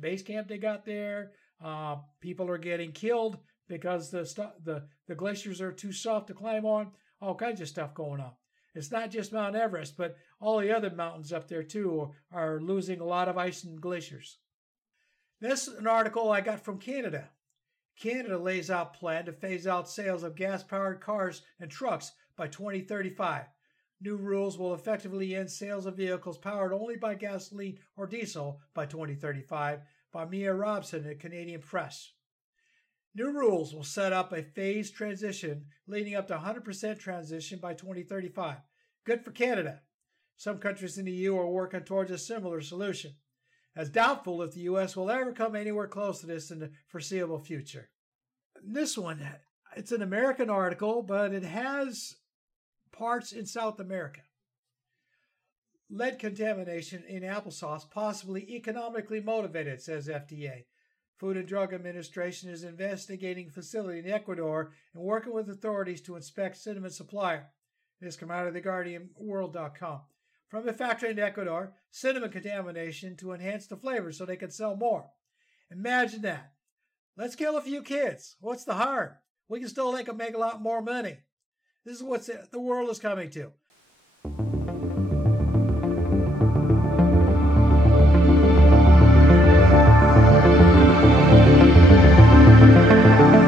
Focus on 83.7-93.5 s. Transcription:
84.25 93.45 D2 medium
84.25 84.33 D2 medium
84.25 93.44 F3 medium
84.25 93.47 C4 medium
84.25 93.44 D4 medium
84.25 93.44 A4 medium
84.25 93.47 D5 medium
84.39 84.52 A2 medium
84.54 84.62 D2 medium
84.68 84.73 F3 medium
84.82 84.95 F2 medium
84.97 85.05 G2 medium
85.11 85.24 D2 medium
85.26 85.31 A2 medium
85.40 85.49 D2 medium
85.55 85.67 A2 medium
85.69 85.78 D2 medium
85.83 85.89 F3 medium
85.98 86.11 F2 medium
86.12 86.21 G2 medium
86.27 86.40 D2 medium
86.41 86.46 A2 medium
86.55 86.64 D2 medium
86.70 86.83 A2 medium
86.84 86.93 D2 medium
86.99 87.04 F3 medium
87.13 87.26 F2 medium
87.27 87.36 G2 medium
87.42 87.55 D2 medium
87.56 87.62 A2 medium
87.71 87.79 D2 medium
87.85 87.98 A2 medium
88.00 88.08 D2 medium
88.14 88.19 F3 medium
88.29 88.41 F2 medium
88.43 88.52 G2 medium
88.58 88.70 D2 medium
88.72 88.77 A2 medium
88.87 88.95 D2 medium
89.01 89.14 A2 medium
89.15 89.24 D2 medium
89.30 89.35 F3 medium
89.44 89.57 F2 medium
89.59 89.67 G2 medium
89.73 89.86 D2 medium
89.87 89.92 A2 medium
90.02 90.10 D2 medium
90.16 90.29 A2 medium
90.31 90.39 D2 medium
90.45 90.50 F3 medium
90.59 90.72 F2 medium
90.74 90.82 G2 medium
90.89 91.01 D2 medium
91.03 91.08 A2 medium
91.17 91.26 D2 medium
91.32 91.45 A2 medium
91.46 91.55 D2 medium
91.61 91.66 F3 medium
91.75 91.88 F2 medium
91.90 91.98 G2 medium
92.04 92.17 D2 medium
92.18 92.23 A2 medium
92.32 92.41 D2 medium
92.47 92.60 A2 medium
92.62 92.70 A2 medium
92.76 92.84 F3 medium
92.90 93.03 A3 medium
93.05 93.17 A2 medium
93.19 93.28 D3 medium
93.34 93.42 A3 medium

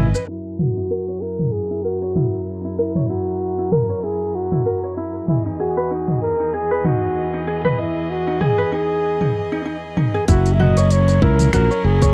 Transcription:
0.00 0.12 G#1 medium
0.00 0.25 E3 medium
0.00 0.25 C#4 medium
0.00 0.25 B4 medium
0.00 0.25 D#5 medium
0.15 0.27 B4 medium
0.15 shaker medium
0.28 5.24 F#2 medium
0.28 5.24 F#3 medium
0.28 0.75 E4 medium
0.28 5.24 E4 medium
0.28 0.61 E4 medium
0.28 5.24 A#4 medium
0.59 1.23 F#4 medium
0.59 mid tom medium
0.77 0.89 E4 medium
0.91 1.07 A#4 medium
1.08 1.21 C#5 medium
1.21 1.69 E4 medium
1.21 1.54 A#4 medium
1.39 mid tom medium
1.52 1.85 G#4 medium
1.71 1.83 E4 medium
1.84 2.47 F#4 medium
1.84 2.00 A#4 medium
2.02 2.15 C#5 medium
2.15 2.63 E4 medium
2.15 mid tom medium
2.65 2.77 E4 medium
2.78 3.11 E4 medium
2.78 2.94 A#4 medium
2.95 3.09 C#5 medium
2.95 mid tom medium
3.09 3.57 E4 medium
3.09 3.74 F#4 medium
3.58 3.71 E4 medium
3.72 3.88 A#4 medium
3.72 4.05 A#4 medium
3.72 mid tom medium
3.89 4.03 C#5 medium
4.03 4.50 E4 medium
4.03 4.37 G#4 medium
4.35 4.97 F#4 medium
4.52 4.64 E4 medium
4.52 mid tom medium
4.66 4.82 A#4 medium
4.83 4.96 C#5 medium
4.97 5.28 E4 medium
5.28 10.25 E2 medium
5.28 10.25 E3 medium
5.28 5.43 E4 medium
5.28 10.24 G#4 medium
5.28 10.25 D#5 medium
5.28 mid tom medium
5.46 5.58 D#4 medium
5.60 6.18 F#4 medium
5.60 5.75 G#4 medium
5.77 5.90 B4 medium
5.91 6.38 D#4 medium
6.08 mid tom medium
6.22 6.55 A#4 medium
6.40 6.52 D#4 medium
6.53 6.69 G#4 medium
6.53 6.86 G#4 loud
6.71 6.84 B4 medium
6.84 7.32 D#4 medium
6.84 7.47 F#4 medium
6.84 mid tom medium
7.34 7.46 D#4 medium
7.47 7.63 G#4 medium
7.65 7.78 B4 medium
7.65 mid tom medium
7.78 8.12 E4 medium
7.78 8.25 D#5 medium
8.10 8.43 F#4 medium
8.27 8.40 D#4 medium
8.41 8.57 G#4 medium
8.41 8.72 G#4 medium
8.41 mid tom medium
8.58 8.71 B4 medium
8.72 9.19 D#4 medium
8.72 9.62 G#4 loud
9.21 9.33 D#4 medium
9.21 mid tom medium
9.52 9.64 D#4 medium
9.65 9.76 D#4 medium
9.97 10.13 D#4 medium
9.97 mid tom medium
10.14 10.27 G#4 medium
10.28 11.19 F#1 medium
10.28 12.13 F#3 medium
10.28 12.13 C#4 medium
10.28 10.58 E4 medium
10.28 12.13 E4 medium
10.28 10.55 F#4 loud
10.28 12.13 A#4 medium
10.28 kick loud
10.28 closed hi-hat medium
10.28 shaker medium
10.46 closed hi-hat soft
10.46 shaker soft
10.53 10.62 E5 medium
10.59 10.75 F#4 loud
10.59 10.93 D#5 loud
10.59 mid tom medium
10.77 11.07 C#5 medium
10.77 closed hi-hat soft
10.77 shaker medium
10.90 11.24 C#5 loud
10.90 closed hi-hat medium
10.90 shaker medium
11.08 11.21 C#5 medium
11.08 closed hi-hat soft
11.08 shaker soft
11.22 11.49 C#2 loud
11.22 11.52 E4 medium
11.22 11.53 A#4 loud
11.22 kick loud
11.39 closed hi-hat soft
11.39 mid tom medium
11.39 shaker medium
11.53 11.68 A#1 medium
11.53 11.69 F#4 loud
11.53 11.87 A#4 loud
11.53 finger snap medium
11.53 kick medium
11.53 closed hi-hat medium
11.53 shaker medium
11.71 12.00 C#5 medium
11.71 shaker soft
11.84 12.13 F#1 medium
11.84 12.13 G#4 loud
12.02 12.13 C#5 medium
12.02 kick medium
12.02 closed hi-hat soft
12.02 shaker medium

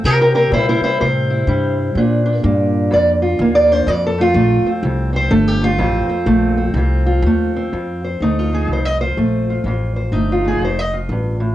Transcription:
0.04 0.51 C3 loud
0.04 0.99 C3 medium
0.04 0.20 G4 loud
0.04 0.20 A#4 loud
0.21 0.34 G4 medium
0.21 0.34 A#4 medium
0.35 0.83 C4 medium
0.35 0.52 G4 medium
0.35 0.52 A#4 medium
0.52 0.79 A#2 medium
0.52 0.68 E4 medium
0.52 0.68 C5 loud
0.56 1.47 G3 medium
0.69 0.82 E4 medium
0.69 0.82 C5 loud
0.81 1.95 C4 soft
0.81 1.00 E4 medium
0.81 0.99 C5 loud
0.81 muted upright bass stroke soft
1.00 1.47 A2 medium
1.00 1.94 C3 medium
1.00 2.44 C5 loud
1.30 1.94 E4 soft
1.47 1.94 G2 loud
1.47 1.94 G3 medium
1.95 2.42 A#2 loud
1.95 2.93 A#2 medium
1.95 2.24 D4 medium
2.25 3.69 D4 medium
2.43 2.91 G2 loud
2.43 3.40 A#3 medium
2.91 3.87 F2 medium
2.91 3.38 F2 medium
2.91 3.09 D5 loud
3.22 3.55 F4 medium
3.39 3.86 D#2 loud
3.39 3.87 A#3 medium
3.55 3.72 D5 loud
3.71 3.87 D4 medium
3.71 3.88 C5 loud
3.87 4.34 F2 loud
3.87 4.84 F2 medium
3.87 4.04 D5 loud
4.06 4.21 A4 loud
4.18 4.35 A3 medium
4.18 4.69 F4 loud
4.34 4.62 A#1 loud
4.34 5.30 A3 medium
4.63 5.12 C4 medium
4.63 muted upright bass stroke soft
4.83 5.30 C2 medium
4.83 5.79 F2 medium
5.13 5.30 C4 medium
5.13 5.32 C5 loud
5.31 5.78 G1 loud
5.31 5.61 A3 medium
5.31 5.48 A4 loud
5.48 5.64 G4 loud
5.61 6.27 A3 medium
5.61 6.60 F4 loud
5.78 6.06 A1 loud
5.78 6.75 F2 medium
5.78 6.08 C4 medium
6.08 6.56 C4 medium
6.08 muted upright bass stroke soft
6.26 6.73 A#1 loud
6.26 7.24 A3 medium
6.57 7.54 C4 medium
6.74 7.22 C2 medium
6.74 7.72 F2 medium
6.74 7.05 F4 medium
7.06 8.04 F4 medium
7.22 7.70 D#2 loud
7.22 7.71 A3 medium
7.56 8.54 C4 soft
7.73 8.71 F2 medium
7.73 8.19 F2 medium
8.05 8.39 C5 soft
8.21 8.67 D2 medium
8.21 8.52 A3 medium
8.21 8.86 D#4 medium
8.39 8.70 F4 medium
8.53 9.16 A3 soft
8.53 8.70 G#4 medium
8.68 9.15 C2 medium
8.68 9.65 F2 medium
8.73 8.85 C5 medium
8.85 9.00 D#5 medium
9.01 9.50 F4 soft
9.01 9.95 C5 medium
9.17 9.63 A#1 medium
9.17 9.63 A3 medium
9.50 9.67 F4 soft
9.64 10.11 A1 medium
9.64 10.61 F2 medium
9.64 10.12 F4 soft
9.96 10.30 C5 soft
10.12 10.58 G1 medium
10.12 10.44 A3 medium
10.12 10.78 D#4 medium
10.32 10.63 F4 medium
10.45 11.54 A3 soft
10.45 10.63 G#4 medium
10.59 11.07 F1 medium
10.59 11.10 F2 medium
10.64 10.79 C5 medium
10.79 10.94 D#5 medium
10.93 11.54 F4 soft
11.09 11.54 A1 medium
11.09 11.40 G2 medium
11.40 11.54 A2 medium

